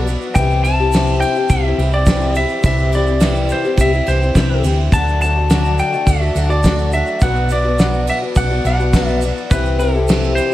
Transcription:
Already playing: B1 B3 F#4 D5
0.07 F#3 B3 D4, ride, shaker
0.11 F#4
0.22 shaker
0.35 C2 C3 E3 C4 E4 G4 G5, kick, ride, shaker
0.39 G4
0.51 shaker
0.64 E3 C4 A5, ride, shaker
0.68 E4 G4
0.80 C4 E4 G4
0.92 C3 E3 C4 E4 G4, snare, ride, shaker
1.07 shaker
1.20 G5, ride, shaker
1.36 C4 E4 G4, shaker
1.49 C2 E5, kick, ride, shaker
1.65 C4 E4 G4
1.78 C2 E3 C4 E4, ride
1.82 G4
1.92 E4 G4 D5, shaker
1.97 C4
2.06 C3 E3 C4 E4 G4, kick, snare, ride, shaker
2.21 shaker
2.35 E3 C4 E4 E5, ride, shaker
2.39 G4
2.49 shaker
2.63 C2 C3 E3 C4 E4 G4 E5, kick, ride, shaker
2.78 shaker
2.92 E3 C4 E4 G4 D5, ride, shaker
3.07 C4 E4 G4, shaker
3.20 C3 E3 C4 E4 G4, snare, ride, shaker
3.35 shaker
3.49 C5, ride, shaker
3.64 C4 E4 G4, shaker
3.77 C2 E5, kick, ride, shaker
3.93 C4 E4 G4, shaker
4.06 C2 E3 C4 E4 G4 C5, ride, shaker
4.21 C4 E4 G4, shaker
4.35 C2 C3 E3 C4 E4 G4, kick, snare, ride, shaker
4.64 D2 E3 C4 E4 G4, ride, shaker
4.92 D2 D3 F#3 A3 D4 F#4 A4 A5, kick, crash, shaker
5.08 shaker
5.21 F#3 A3 D4 A5, ride, shaker
5.25 F#4
5.36 A3 D4 F#4
5.49 D3 F#3 A3 D4 F#4, snare, ride, shaker
5.65 shaker
5.78 G5, ride, shaker
5.93 A3 D4 F#4, shaker
6.06 D2 E5, kick, ride, shaker
6.21 A3 D4 F#4
6.35 D2 F#3 A3 D4 F#4, ride, shaker
6.49 A3 D4 F#4 D5, shaker
6.64 D3 F#3 A3 D4 F#4, kick, snare, ride, shaker
6.78 shaker
6.92 F#3 A3 D4 F#4 E5, ride, shaker
7.07 shaker
7.21 B1 B2 F#3 B3 D4 F#4 D5 F#5, kick, ride, shaker
7.35 shaker
7.49 F#3 B3 D4 F#4 D5, ride, shaker
7.64 B3 D4 F#4
7.78 B2 F#3 B3 D4 F#4, snare, ride, shaker
7.93 shaker
8.07 E5, ride, shaker
8.22 B3 D4 F#4
8.36 B1 F#5, kick, ride, shaker
8.51 B3 D4 F#4
8.64 B1 F#3 B3 D4 F#4 F#5, ride, shaker
8.79 B3 D4 F#4, shaker
8.93 B2 F#3 B3 D4 F#4, kick, snare, ride, shaker
9.07 E5, shaker
9.22 F#3 B3 D4 F#4, ride, shaker
9.37 shaker
9.51 C2 C3 E3 C4 E4 G4 B4, kick, ride, shaker
9.65 shaker
9.79 E3 C4 E4 G4 A4, ride, shaker
9.94 C4 E4 G4
10.08 C3 E3 C4 E4 G4, snare, ride, shaker
10.23 shaker
10.35 C5, ride, shaker

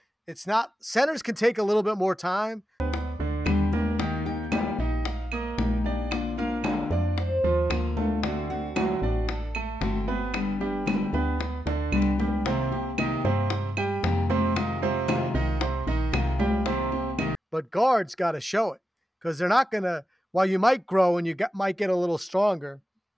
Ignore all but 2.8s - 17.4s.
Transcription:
Already playing: D2 B3 D4 G4 B4
2.93 D5, muted nylon-string guitar stroke, high bongo, high conga
3.19 D2 D3 D4, high conga
3.45 D#2 D3 G3 B3 D4 G4, high bongo, low bongo, high conga, claves
3.72 A#3 B3 D4 G4 A#4, high bongo, high conga
3.99 D#3 A#3 D#4 G4 G5, high bongo, high conga
4.25 A#3 D#4 G4 G5, high conga
4.52 D#3 G3 A#3 D#4 G4, high bongo, high conga, claves
4.79 A#1 A#3 D#4 G4 D#5
5.05 F5, muted nylon-string guitar stroke, high bongo, high conga
5.32 A#3 A#4 D#5, high conga, claves
5.58 A#1 D#3 A#3 D#4 G4, high bongo, low bongo, high conga
5.84 A#3 D4 D#4 G4 D5, high conga
6.10 D3 A#3 D4 F4 D5, high bongo, high conga, claves
6.37 A#3 D4 F4 A#4 F5, high bongo, high conga
6.63 D3 A#3 D4 F4, high bongo, high conga, claves
6.90 F2 A#3 D4 F4 D5, high bongo, high conga
7.17 C5, muted nylon-string guitar stroke, high bongo, high conga
7.44 D#2 F3 F4, high conga
7.70 D2 D3 A#3 D4 F4 A#4, high bongo, low bongo, high conga, claves
7.97 A3 A#3 D4 F4 A4, high bongo, high conga
8.23 D3 A3 C4 D4 F#4, high bongo, high conga
8.50 A3 C4 F#4, high conga
8.75 D3 F#3 A3 C4 F#4, high bongo, high conga, claves
9.02 A1 A3 C4 D4 F#4 D5
9.29 A4, muted nylon-string guitar stroke, high bongo, high conga
9.55 A3 A4, high conga, claves
9.81 G1 D3 A3 C4 F#4 A4, high bongo, low bongo, high conga
10.08 A3 B3 C4 F#4 B4, high conga
10.34 D3 G3 B3 D4 G4, high bongo, high conga, claves
10.60 G3 B3 D4 G4, high bongo, high conga
10.86 D3 G3 B3 D4 G4, high bongo, high conga, claves
11.13 D2 B3 D4 G4 B4, high bongo, high conga
11.39 muted nylon-string guitar stroke, high bongo, high conga
11.66 D2 D3 D4, high bongo, high conga
11.92 C2 D3 G3 B3 D4 G4, high conga, claves
12.02 low bongo
12.18 G3 B3 D4 G4, low bongo, high conga
12.45 C3 D#3 A#3 C4 G4 C5, high bongo, high conga
12.72 A#3 C4 G4, high bongo, high conga
12.98 C3 D#3 A#3 C4 D#4 G4 D#5, high bongo, high conga, claves
13.24 G2 C3 A#3 C4 G4 C5, high bongo, high conga
13.50 muted nylon-string guitar stroke, high bongo, high conga
13.77 G3 G4 G5, high bongo, high conga, claves
14.03 F2 C3 D#3 A#3 C4 G4, high bongo, low bongo, high conga
14.29 C3 A#3 C4 G4 C5, high conga
14.55 C3 D#3 G#3 C4 D#4 F4 D#5, high bongo, claves
14.82 C3 G#3 C4 F4 C5, high bongo, high conga
15.08 C3 D#3 G#3 C4 F4, high bongo, high conga, claves
15.34 C2 D#3 G#3 C4 D#4 F4 D#5, high conga
15.60 C3 C4 C5, muted nylon-string guitar stroke, high bongo, high conga
15.87 A#1 D#3 D#4 D#5, high bongo, high conga
16.12 C2 C3 D#3 G#3 C4 F4, high bongo, low bongo, high conga, claves
16.39 G3 G#3 C4 F4 G4 G5, high bongo, high conga
16.66 C3 D#3 A#3 C4 G4 C5, high bongo, high conga
16.92 A#3 C4 G4, high bongo, high conga
17.18 C3 D#3 A#3 C4 D#4 G4 D#5, high bongo, high conga, claves

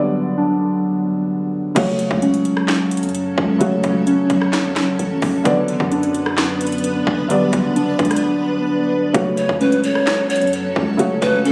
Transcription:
Already playing: D3 F#3 G3 B3 D4 B4 D5
0.38 D4
1.75 F#1 C#3 F#3 A3 C#4 F#4 A4 C#5, kick, closed hi-hat, crash
1.99 closed hi-hat
2.11 C#2, kick
2.22 C#4, closed hi-hat
2.34 closed hi-hat
2.45 closed hi-hat
2.57 cross-stick
2.68 snare, clap, closed hi-hat
2.91 closed hi-hat
2.97 closed hi-hat
3.03 F#2, closed hi-hat
3.09 closed hi-hat
3.15 closed hi-hat
3.38 C#2, kick
3.59 C#3 F#3 A3 F#4 C#5, closed hi-hat
3.84 C#2, kick, closed hi-hat
4.07 C#4, closed hi-hat
4.30 F#1, kick, closed hi-hat
4.42 cross-stick
4.53 snare, clap, closed hi-hat
4.65 F#2
4.76 snare, clap, closed hi-hat
4.99 A1, closed hi-hat
5.22 F#1, kick, open hi-hat
5.44 F#1 D3 F#3 B3 D4 B4 D5, kick, closed hi-hat
5.68 A1, closed hi-hat
5.80 F#2, kick
5.92 D4, closed hi-hat
6.03 closed hi-hat
6.14 closed hi-hat
6.26 cross-stick
6.37 snare, clap, closed hi-hat
6.61 closed hi-hat
6.67 closed hi-hat
6.72 closed hi-hat
6.78 closed hi-hat
6.84 closed hi-hat
7.07 F#1, kick
7.28 D3 F#3 G3 B3 D5, closed hi-hat
7.53 F#1, kick, closed hi-hat
7.76 D4, closed hi-hat
7.99 C#2, kick, closed hi-hat
8.05 closed hi-hat
8.11 cross-stick, closed hi-hat
8.16 closed hi-hat
9.13 F#1 C#3 F#3 A3 C#4 F#4 A4 C#5, kick, closed hi-hat
9.37 C#5, closed hi-hat
9.49 C#2, kick
9.61 C#4 B4, closed hi-hat
9.72 closed hi-hat
9.84 C#5, closed hi-hat
9.95 cross-stick
10.07 snare, clap, closed hi-hat
10.30 C#5, closed hi-hat
10.36 closed hi-hat
10.41 F#2, closed hi-hat
10.47 closed hi-hat
10.53 closed hi-hat
10.76 C#2, kick
10.97 C#3 F#3 A3 F#4 C#5, closed hi-hat
11.22 C#2 B4, kick, closed hi-hat
11.45 C#4 A4, closed hi-hat

